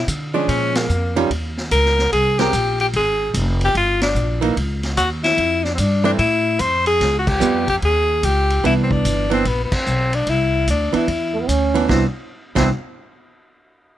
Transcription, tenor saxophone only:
0.34 D4
0.48 C#4
0.76 A#3
1.72 A#4
2.13 G#4
2.39 G4
2.81 G4
2.96 G#4
3.65 G4
3.77 F4
4.03 D4
4.97 F#4
5.24 E4
5.64 D4
5.75 C4
5.79 D4
6.05 D4
6.19 E4
6.60 C5
6.87 G#4
7.19 F#4
7.29 G4
7.70 G4
7.85 G#4
8.25 G4
8.66 E4
8.83 C4
8.92 D4
9.33 C4
9.48 B3
9.64 B3
9.74 C4
10.15 D4
10.30 E4
10.70 D4
10.97 E4
11.91 C4
12.56 C4

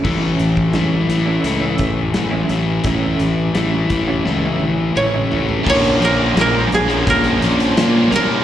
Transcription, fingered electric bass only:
0.05 A1
0.40 A1
0.75 A1
1.09 A1
1.44 C#2
1.80 A1
2.15 A1
2.50 A1
2.84 A1
3.20 A1
3.55 A1
3.90 A1
4.27 C#2
4.62 A1
4.96 A1
5.32 A1
5.67 A#1
6.02 A#1
6.37 A#1
6.73 A#1
7.07 A#1
7.42 A#1
7.77 A#2
8.12 C2

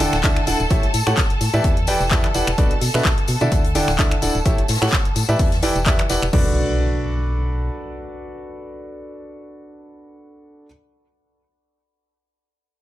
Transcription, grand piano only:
0.00 D3 D4 E4 A4 D5 G5
0.24 D3 D4 E4 A4 D5 E5
0.47 D4 E4 A4 D5 F#5
0.71 A3 E4 G4 A4 C#5 E5
1.07 A3 E4 G4 A4 C#5 F#5
1.54 E3 E4 G4 B4 D5 E5
1.88 E3 E4 G4 B4 D5 G5
2.11 E3 E4 G4 B4 D5 E5
2.35 E4 G4 B4 D5 F#5
2.58 B2 D4 F#4 A4 B4 D5
2.94 B2 D4 F#4 A4 B4 E5
3.41 D3 D4 E4 A4 D5 E5
3.75 D3 D4 E4 A4 D5 G5
3.99 D3 D4 E4 A4 D5 E5
4.22 D4 E4 A4 D5 F#5
4.45 A3 E4 G4 A4 C#5 E5
4.82 A3 E4 G4 A4 C#5 F#5
5.29 E3 E4 G4 B4 D5 E5
5.63 E3 E4 G4 B4 D5 G5
5.86 E3 E4 G4 B4 D5 E5
6.10 E4 G4 B4 D5 F#5
6.33 D4 F#4 A4 B4 D5

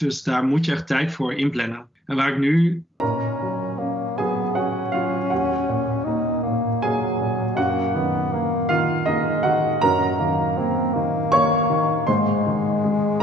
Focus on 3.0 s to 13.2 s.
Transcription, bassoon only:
3.00 C#4
3.79 A#3
4.17 B3
4.55 C#4
6.05 D#4
6.43 A#3
6.83 F#3
7.56 A#3
7.95 B3
8.32 A#3
9.07 G#3
9.82 F#3
10.20 A#3
10.58 C4
10.94 A#3
12.07 G#3

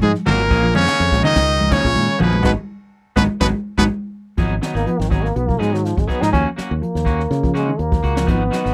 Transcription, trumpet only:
0.01 G#4
0.27 A#4
0.76 C#5
1.25 D#5
1.73 C#5
2.22 B4
2.46 B4
3.17 B4
3.41 B4
3.78 B4

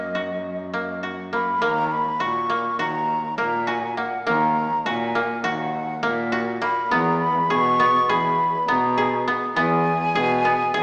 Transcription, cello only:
Already playing: F#2
1.62 D#2
2.22 A#2
2.80 D#2
3.39 A#2
4.28 D#2
4.86 A#2
5.44 D#2
6.03 A#2
6.92 E2
7.50 B2
8.09 E2
8.68 B2
9.56 E2
10.15 B2
10.74 E2

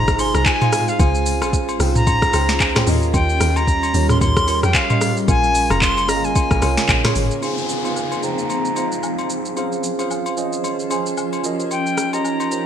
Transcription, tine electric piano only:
Already playing: D#4 F4 G#4 C5 D#5 F5
0.18 D#4 F4 G#4 C5 G#5
0.60 D#4 F4 G#4 C5 F5
0.98 C#4 F4 G#4 C5 F5
1.79 C#4 D#4 G#4 C5 G5
1.86 F4
2.32 C#4 F4 G#4 C5 G5
2.75 C#4 F4 G#4 C5 G5
2.86 C#4 F4 G4 A#4 D#5
3.93 C#4 F4 G4 A#4 C#5
4.46 C#4 F4 G4 A#4 C#5
4.89 C#4 F4 G4 A#4 D#5
5.27 C#4 F4 G#4 A#4 F5
6.07 C#4 F4 G#4 A#4 D#5
6.17 F5
6.61 C#4 F4 G#4 A#4 C#5
7.03 C#4 F4 G#4 A#4 C#5
7.41 D#4 F4 G#4 C5 F5
7.84 D#4 F4 G#4 C5 F5
8.22 D#4 F4 G#4 C5 G5
8.75 D#4 F4 G#4 C5 F5
9.56 C#4 F4 G#4 C5 F5
9.98 C#4 F4 G#4 C5 F5
10.36 C#4 F4 G#4 C5 D#5
10.89 C#4 F4 G#4 C5 G#5
11.43 C#4 F4 F#4 A#4 D#5
11.51 G4
12.12 C#4 F4 G4 A#4 D#5
12.50 C#4 F4 G4 A#4 C5

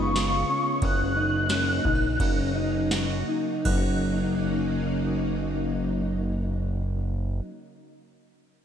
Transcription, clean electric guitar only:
Already playing: D#4
0.16 F4
0.49 C#4
0.82 C#4
1.16 D#4
1.50 C#4
1.85 D#4
2.20 C#4
2.55 D#4
2.91 F#4
3.28 D#4
3.65 F#3
3.69 A#3 C#4
3.77 F#4

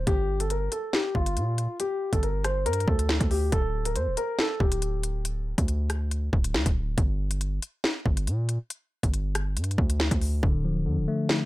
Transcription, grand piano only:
0.07 G4
0.40 A4
0.51 A#4
0.72 A4
0.94 G4
1.15 F4
1.80 G4
2.13 A4
2.23 A#4
2.44 C5
2.66 A#4
2.88 A4
3.31 G4
3.53 A4
3.85 A#4
3.95 C5
4.17 A#4
4.39 A4
4.60 G4

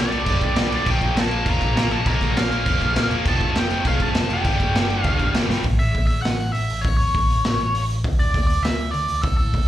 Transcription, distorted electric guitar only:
0.09 G2 D3 G3
0.24 G2 D3 G3
0.55 G2 D3 G3
0.71 G2 D3 G3
0.85 A#2 F3 A#3
1.15 A#2 F3 A#3
1.31 A#2 F3 A#3
1.46 A#2 F3 A#3
1.76 A#2 F3 A#3
1.91 A#2 F3 A#3
2.05 A#2 F3 A#3
2.36 A#2 F3 A#3
2.51 A#2 F3 A#3
2.66 A#2 F3 A#3
2.97 A#2 F3 A#3
3.11 A#2 F3 A#3
3.26 F2 C3 F3
3.55 F2 C3 F3
3.70 F2 C3 F3
3.84 F2 C3 F3
4.15 F2 C3 F3
4.29 F2 C3 F3
4.45 G2 D3 G3
4.75 G2 D3 G3
4.90 G2 D3 G3
5.04 G2 D3 G3
5.36 G2 D3 G3
5.50 G2 D3 G3

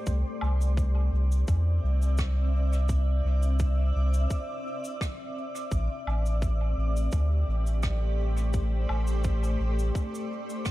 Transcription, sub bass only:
0.07 C2
0.42 C2
1.12 C2
1.48 E2
1.83 C2
3.24 C2
3.95 C2
5.71 A1
6.07 A1
6.77 A1
7.13 D2
7.48 A1
8.89 A1
9.60 A1

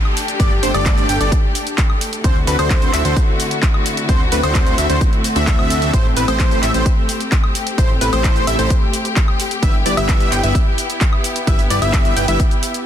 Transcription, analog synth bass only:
0.40 G1
0.63 G1
0.74 G1
1.09 G1
1.20 G1
2.24 D2
2.47 D2
2.59 D2
2.93 D2
3.05 D2
4.09 D2
4.32 D2
4.43 D2
4.78 D2
4.90 D2
5.36 D2
5.93 A1
6.16 A1
6.28 A1
6.63 A1
6.74 A1
7.78 A1
8.01 A1
8.13 A1
8.47 A1
8.59 A1
9.63 G1
9.86 G1
9.97 G1
10.32 G1
10.43 G1
11.47 G1
11.70 G1
11.82 G1
12.16 G1
12.28 G1

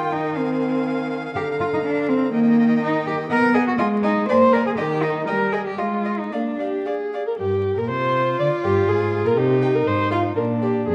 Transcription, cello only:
Already playing: F4
0.12 D#4
0.37 C4
1.36 G4
1.60 F4
1.74 D#4
1.84 D4
2.09 C4
2.32 A#3
2.81 D#4
3.07 G4
3.31 A#4
3.54 G#4
3.68 F#4
3.79 F4
4.03 D#4
4.28 C5
4.53 A#4
4.66 G#4
4.77 G4
5.02 D#4
5.27 A#4
5.52 G#4
5.67 G4
5.78 F4
6.19 D#4
6.32 D4
7.38 G2
7.77 A#2
7.89 C3
8.39 D3
8.63 G2
8.88 G#2
9.24 A#2
9.37 C3
9.86 G#2
10.36 A#2
10.86 F2

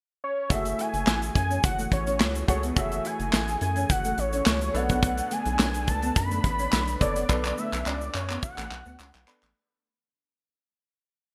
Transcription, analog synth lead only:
0.24 C#5
0.52 E5
0.80 G#5
1.36 G#5
1.65 F#5
1.93 C#5
2.50 C#5
2.78 E5
3.06 G#5
3.63 G#5
3.90 F#5
4.19 C#5
4.76 F#5
5.32 G#5
5.89 A5
6.17 B5
7.02 D5
7.59 E5
7.87 D5
8.15 C#5
8.43 F#5

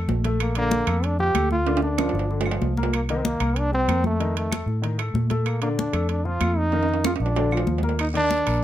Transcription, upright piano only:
Already playing: A3 A4
0.25 A3 A4
0.56 D3 D4
0.87 A3 A4
1.19 F3 F4
1.35 A3 A4
1.67 D3 D4
1.98 F3 F4
2.30 D3 D4
2.46 F3 F4
2.77 A#3 A#4
3.10 D#3 D#4
3.40 A#3 A#4
3.72 G3 G4
3.88 A#3 A#4
4.20 D#3 D#4
4.51 A3 A4
4.82 D#3 D#4
4.98 A3 A4
5.30 A3 A4
5.62 D3 D4
5.93 A3 A4
6.25 F3 F4
6.41 A3 A4
6.73 D#3 D#4
7.04 G#3 G#4
7.36 D3 D4
7.52 F3 F4
7.83 A#3 A#4
8.14 D#3 D4
8.46 A#3 A#4

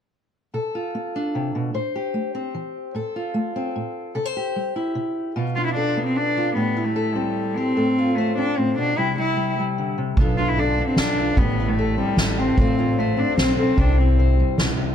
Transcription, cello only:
5.55 F4
5.66 E4
5.75 D4
6.06 C4
6.16 D4
6.56 B3
6.85 A3
7.15 G3
7.56 C4
8.17 A3
8.38 D4
8.58 C4
8.78 D4
8.98 E4
9.19 E4
10.37 F4
10.48 E4
10.59 D4
10.87 C4
10.99 D4
11.38 B3
11.68 A3
11.99 G3
12.38 C4
12.98 A3
13.19 D4
13.39 C4
13.59 C4
13.80 D4
13.98 C4

